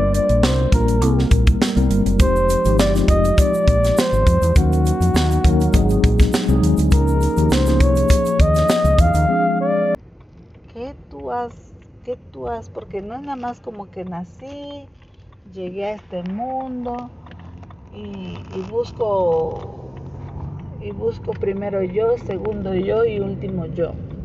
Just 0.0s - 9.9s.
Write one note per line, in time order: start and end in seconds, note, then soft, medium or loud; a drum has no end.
0.00 0.19 G1 medium
0.00 0.52 G3 medium
0.00 0.53 A#3 medium
0.00 0.53 D4 medium
0.00 0.53 F4 medium
0.00 0.53 A#4 medium
0.00 0.14 D5 medium
0.14 0.46 D5 medium
0.14 closed hi-hat medium
0.29 0.43 A#1 medium
0.29 closed hi-hat soft
0.43 0.66 C2 medium
0.43 0.73 C5 medium
0.43 snare loud
0.72 1.01 A#1 medium
0.72 1.00 G3 medium
0.72 1.01 A#3 medium
0.72 1.02 D4 medium
0.72 1.02 F4 medium
0.72 1.02 A#4 medium
0.72 1.28 A#4 medium
0.72 kick medium
0.72 closed hi-hat medium
0.88 closed hi-hat medium
1.01 1.24 C2 medium
1.01 1.61 G3 medium
1.01 1.61 A#3 medium
1.01 1.61 C4 medium
1.01 1.61 E4 medium
1.01 1.09 A4 medium
1.01 closed hi-hat medium
1.09 1.65 A#4 medium
1.19 snare soft
1.31 1.54 A#1 medium
1.31 kick medium
1.31 closed hi-hat medium
1.47 kick medium
1.47 closed hi-hat soft
1.62 snare loud
1.75 1.87 C2 medium
1.75 2.10 G3 medium
1.75 2.10 A#3 medium
1.75 2.10 C4 medium
1.75 2.10 E4 medium
1.75 2.10 A#4 medium
1.75 closed hi-hat soft
1.90 2.02 G1 medium
1.90 closed hi-hat medium
2.06 2.20 F#1 medium
2.06 closed hi-hat medium
2.19 2.54 F1 medium
2.19 2.54 F3 medium
2.19 2.54 G#3 medium
2.19 2.54 C4 medium
2.19 2.54 D#4 medium
2.19 2.54 G4 medium
2.19 2.76 C5 loud
2.19 kick loud
2.19 closed hi-hat medium
2.19 shaker medium
2.36 shaker soft
2.49 closed hi-hat medium
2.49 shaker soft
2.65 2.79 G#1 medium
2.65 2.87 F3 medium
2.65 2.87 G#3 medium
2.65 2.88 C4 medium
2.65 2.88 D#4 medium
2.65 2.88 G4 medium
2.65 closed hi-hat medium
2.65 shaker soft
2.79 3.01 G1 medium
2.79 2.93 D5 medium
2.79 snare loud
2.79 shaker medium
2.94 3.85 F3 medium
2.94 3.85 G#3 medium
2.94 3.85 C4 medium
2.94 3.85 D#4 medium
2.94 3.01 F4 medium
2.94 snare soft
2.94 closed hi-hat soft
2.94 shaker soft
3.02 3.89 G4 medium
3.08 3.31 F1 medium
3.08 3.41 D#5 medium
3.08 kick medium
3.08 closed hi-hat medium
3.25 closed hi-hat soft
3.25 shaker soft
3.38 4.00 D5 loud
3.38 kick medium
3.38 closed hi-hat medium
3.38 shaker medium
3.54 shaker soft
3.67 3.90 A#1 medium
3.67 kick medium
3.67 closed hi-hat medium
3.84 snare soft
3.84 closed hi-hat medium
3.84 shaker soft
3.97 4.56 C5 medium
3.97 snare loud
3.97 shaker medium
4.12 4.23 G#1 medium
4.12 shaker soft
4.27 4.39 F2 medium
4.27 kick medium
4.27 closed hi-hat medium
4.42 4.52 E2 medium
4.42 closed hi-hat soft
4.42 shaker soft
4.54 4.90 D#2 medium
4.54 5.24 F#3 medium
4.54 5.24 A#3 medium
4.54 5.24 C#4 medium
4.54 5.24 D#4 medium
4.54 6.29 F#4 medium
4.54 5.24 A#4 medium
4.54 kick loud
4.54 closed hi-hat medium
4.54 shaker medium
4.73 closed hi-hat soft
4.73 shaker soft
4.85 closed hi-hat medium
4.85 shaker soft
5.00 5.11 F2 medium
5.00 closed hi-hat soft
5.00 shaker soft
5.14 5.37 D#2 medium
5.14 snare loud
5.14 shaker medium
5.31 closed hi-hat soft
5.31 shaker soft
5.43 5.67 D#2 medium
5.43 5.71 F#3 medium
5.43 5.73 A#3 medium
5.43 5.74 C#4 medium
5.43 5.72 D#4 medium
5.43 5.74 A#4 loud
5.43 kick medium
5.43 closed hi-hat medium
5.60 closed hi-hat soft
5.60 shaker soft
5.73 5.96 G#1 loud
5.73 6.32 F#3 medium
5.73 6.32 G#3 medium
5.73 6.33 C4 medium
5.73 6.33 D#4 medium
5.73 6.33 G#4 loud
5.73 kick medium
5.73 closed hi-hat medium
5.73 shaker medium
5.89 closed hi-hat soft
5.89 shaker soft
6.04 6.26 A#1 medium
6.04 kick medium
6.04 closed hi-hat medium
6.19 kick medium
6.19 snare soft
6.19 closed hi-hat soft
6.19 shaker soft
6.33 snare loud
6.33 shaker medium
6.48 6.59 C2 medium
6.48 6.82 F#3 medium
6.48 6.82 G#3 medium
6.48 6.82 C4 medium
6.48 6.83 D#4 medium
6.48 6.83 G#4 medium
6.48 shaker soft
6.62 6.74 D#2 medium
6.62 closed hi-hat medium
6.77 6.88 D2 medium
6.77 closed hi-hat soft
6.77 shaker soft
6.91 7.26 C#2 loud
6.91 7.26 F3 medium
6.91 7.26 A#3 medium
6.91 7.26 C#4 medium
6.91 7.26 D#4 medium
6.91 7.26 G#4 medium
6.91 7.55 A#4 medium
6.91 kick loud
6.91 closed hi-hat medium
6.91 shaker medium
7.08 shaker soft
7.21 closed hi-hat medium
7.21 shaker soft
7.37 7.48 D#2 medium
7.37 7.59 F3 medium
7.37 7.59 A#3 medium
7.37 7.59 C#4 medium
7.37 7.60 D#4 medium
7.37 7.60 G4 medium
7.37 closed hi-hat soft
7.37 shaker soft
7.50 7.80 C#2 medium
7.50 7.83 C5 medium
7.50 snare loud
7.50 shaker medium
7.66 8.57 F3 medium
7.66 8.57 A#3 medium
7.66 8.57 C#4 medium
7.66 8.57 D#4 medium
7.66 8.58 G#4 medium
7.66 snare soft
7.66 closed hi-hat soft
7.66 shaker medium
7.80 8.03 C2 medium
7.80 8.43 C#5 loud
7.80 kick medium
7.80 closed hi-hat medium
7.96 closed hi-hat medium
7.96 shaker soft
8.09 kick medium
8.09 closed hi-hat medium
8.09 shaker medium
8.25 closed hi-hat soft
8.25 shaker soft
8.40 8.62 D#2 medium
8.40 9.02 D#5 loud
8.40 kick medium
8.40 closed hi-hat medium
8.55 snare soft
8.55 closed hi-hat medium
8.55 shaker soft
8.69 snare loud
8.69 shaker medium
8.84 8.95 C#2 medium
8.84 closed hi-hat soft
8.84 shaker soft
8.98 9.11 E2 medium
8.98 9.58 F5 loud
8.98 kick medium
8.98 closed hi-hat medium
9.14 9.25 D#2 medium
9.14 closed hi-hat soft
9.14 shaker soft
9.27 9.95 F3 medium
9.27 9.95 G#3 medium
9.27 9.95 C4 medium
9.27 9.95 D4 medium
9.27 9.95 G#4 medium
9.61 9.95 D5 medium